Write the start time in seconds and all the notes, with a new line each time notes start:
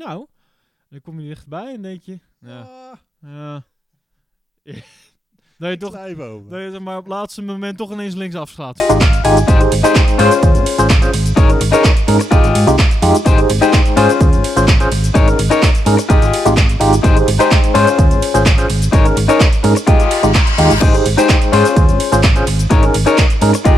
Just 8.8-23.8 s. Already playing: D#5
8.89 G#1 G#3 D#4 F4 G4, closed hi-hat, shaker
9.01 F5, kick, clap, closed hi-hat, shaker
9.13 closed hi-hat, shaker
9.24 G#1 G#3 D#4 F4 G4 G#5, muted clean electric guitar stroke, open hi-hat, ride
9.37 closed hi-hat, shaker
9.47 G#1 D#4 G4 G#4 C5, kick, closed hi-hat, shaker
9.60 D#4 G4 G#4 C5, closed hi-hat, shaker
9.71 G#1, muted clean electric guitar stroke, open hi-hat, ride
9.83 G#3 D#4 G4 G#4 C5 G5, closed hi-hat, shaker
9.95 kick, clap, closed hi-hat, shaker
10.08 closed hi-hat, shaker
10.18 G#2 C#4 F4 G#4 C5, open hi-hat, ride
10.31 closed hi-hat, shaker
10.43 D#2 C#4 F4 G#4 C5, kick, closed hi-hat, shaker
10.55 G#1, closed hi-hat, shaker
10.66 open hi-hat, ride
10.78 G#1 C#4 F4 G#4 C5, closed hi-hat, shaker
10.90 kick, clap, closed hi-hat, shaker
11.02 C#4 F4 G#4 C5, closed hi-hat, shaker
11.13 G#1, muted clean electric guitar stroke, open hi-hat, ride
11.26 closed hi-hat, shaker
11.36 G#1 D#4 G#4 A#4 C#5, kick, closed hi-hat, shaker
11.49 C#4 D#4 G#4 A#4, closed hi-hat, shaker
11.60 G#1, muted clean electric guitar stroke, open hi-hat, ride
11.72 C#4 D#4 G#4 A#4 C#5, closed hi-hat, shaker
11.84 kick, clap, closed hi-hat, shaker
11.97 closed hi-hat, shaker
12.07 G#2 C#4 D#4 G#4 A#4, muted clean electric guitar stroke, open hi-hat, ride
12.19 muted clean electric guitar stroke, closed hi-hat, shaker
12.31 G#1 G#3 D#4 F4 G4 G#4 D#5, kick, closed hi-hat, shaker
12.44 G#1, closed hi-hat, shaker
12.55 G#2, open hi-hat, ride
12.67 C2 G#3 D#4 F4 G4, closed hi-hat, shaker
12.79 kick, clap, closed hi-hat, shaker
12.91 closed hi-hat, shaker
13.02 F2 G#3 D#4 F4 G4, muted clean electric guitar stroke, open hi-hat, ride
13.15 closed hi-hat, shaker
13.25 G#1 D#4 G4 G#4 C5, kick, closed hi-hat, shaker
13.38 D#4 G4 G#4 C5, closed hi-hat, shaker
13.49 G#1, muted clean electric guitar stroke, open hi-hat, ride
13.61 G#3 D#4 G4 G#4 C5 G5, closed hi-hat, shaker
13.73 kick, clap, closed hi-hat, shaker
13.86 closed hi-hat, shaker
13.96 G#2 C#4 F4 G#4 C5, open hi-hat, ride
14.09 closed hi-hat, shaker
14.20 D#2 C#4 F4 G#4 C5, kick, closed hi-hat, shaker
14.33 G#1, closed hi-hat, shaker
14.44 open hi-hat, ride
14.56 G#1 C#4 F4 G#4 C5, closed hi-hat, shaker
14.68 kick, clap, closed hi-hat, shaker
14.80 C#4 F4 G#4 C5, closed hi-hat, shaker
14.91 G#1, muted clean electric guitar stroke, open hi-hat, ride
15.04 closed hi-hat, shaker
15.14 G#1 D#4 G#4 A#4 C#5, kick, closed hi-hat, shaker
15.27 C#4 D#4 G#4 A#4, closed hi-hat, shaker
15.38 G#1, muted clean electric guitar stroke, open hi-hat, ride
15.50 C#4 D#4 G#4 A#4 C#5, closed hi-hat, shaker
15.62 kick, clap, closed hi-hat, shaker
15.75 closed hi-hat, shaker
15.85 G#2 C#4 D#4 G#4 A#4, muted clean electric guitar stroke, open hi-hat, ride
15.97 muted clean electric guitar stroke, closed hi-hat, shaker
16.09 G#1 G#3 D#4 F4 G4 G#4 D#5, kick, closed hi-hat, shaker
16.22 G#1, closed hi-hat, shaker
16.33 open hi-hat, ride
16.45 G#1 G#3 D#4 F4 G4, closed hi-hat, shaker
16.57 kick, clap, closed hi-hat, shaker
16.69 closed hi-hat, shaker
16.80 G#1 G#3 D#4 F4 G4, muted clean electric guitar stroke, open hi-hat, ride
16.93 closed hi-hat, shaker
17.03 G#1 D#4 G4 G#4 C5, kick, closed hi-hat, shaker
17.16 D#4 G4 G#4 C5, closed hi-hat, shaker
17.27 G#1, muted clean electric guitar stroke, open hi-hat, ride
17.39 G#3 D#4 G4 G#4 C5 G5, closed hi-hat, shaker
17.51 kick, clap, closed hi-hat, shaker
17.64 closed hi-hat, shaker
17.74 G#2 C#4 F4 G#4 C5, open hi-hat, ride
17.87 closed hi-hat, shaker
17.98 D#2 C#4 F4 G#4 C5, kick, closed hi-hat, shaker
18.11 G#1, closed hi-hat, shaker
18.22 open hi-hat, ride
18.34 G#1 C#4 F4 G#4 C5, closed hi-hat, shaker
18.46 kick, clap, closed hi-hat, shaker
18.58 C#4 F4 G#4 C5, closed hi-hat, shaker
18.69 G#1, muted clean electric guitar stroke, open hi-hat, ride
18.82 closed hi-hat, shaker
18.92 G#1 D#4 G#4 A#4 C#5, kick, closed hi-hat, shaker
19.05 C#4 D#4 G#4 A#4, closed hi-hat, shaker
19.16 G#1, muted clean electric guitar stroke, open hi-hat, ride
19.28 C#4 D#4 G#4 A#4 C#5, closed hi-hat, shaker
19.40 kick, clap, closed hi-hat, shaker
19.53 closed hi-hat, shaker
19.63 G#2 C#4 D#4 G#4 A#4, muted clean electric guitar stroke, open hi-hat, ride
19.75 muted clean electric guitar stroke, closed hi-hat, shaker
19.87 G#3 D#4 F4 G4 G#4 D#5, kick, closed hi-hat, reverse cymbal, shaker
20.00 closed hi-hat, shaker
20.11 open hi-hat, ride
20.23 G#1 G#3 D#4 F4 G4, closed hi-hat, shaker
20.34 kick, clap, closed hi-hat, shaker
20.47 closed hi-hat, shaker
20.58 D#2 G#3 D#4 F4 G4, muted clean electric guitar stroke, open hi-hat, ride
20.70 G#1, closed hi-hat, shaker
20.81 D#4 G4 G#4 C5, kick, closed hi-hat, crash, shaker
20.94 D#4 G4 G#4 C5, closed hi-hat, shaker
21.05 G#1, muted clean electric guitar stroke, open hi-hat, ride
21.17 G#3 D#4 G4 G#4 C5 G5, closed hi-hat, shaker
21.29 kick, clap, closed hi-hat, shaker
21.42 closed hi-hat, shaker
21.52 G#2 C#4 F4 G#4 C5, open hi-hat, ride
21.65 closed hi-hat, shaker
21.76 D#2 C#4 F4 G#4 C5, kick, closed hi-hat, shaker
21.89 G#1, closed hi-hat, shaker
22.00 open hi-hat, ride
22.12 G#1 C#4 F4 G#4 C5, closed hi-hat, shaker
22.23 kick, clap, closed hi-hat, shaker
22.36 C#4 F4 G#4 C5, closed hi-hat, shaker
22.47 G#1, muted clean electric guitar stroke, open hi-hat, ride
22.59 closed hi-hat, shaker
22.70 G#1 D#4 G#4 A#4 C#5, kick, closed hi-hat, shaker
22.83 C#4 D#4 G#4 A#4, closed hi-hat, shaker
22.94 G#1, muted clean electric guitar stroke, open hi-hat, ride
23.06 C#4 D#4 G#4 A#4 C#5, closed hi-hat, shaker
23.18 kick, clap, closed hi-hat, shaker
23.30 closed hi-hat, shaker
23.41 G#2 C#4 D#4 G#4 A#4, muted clean electric guitar stroke, open hi-hat, ride
23.53 muted clean electric guitar stroke, closed hi-hat, shaker
23.65 G#1 G#3 D#4 F4 G4 G#4 D#5, kick, closed hi-hat, shaker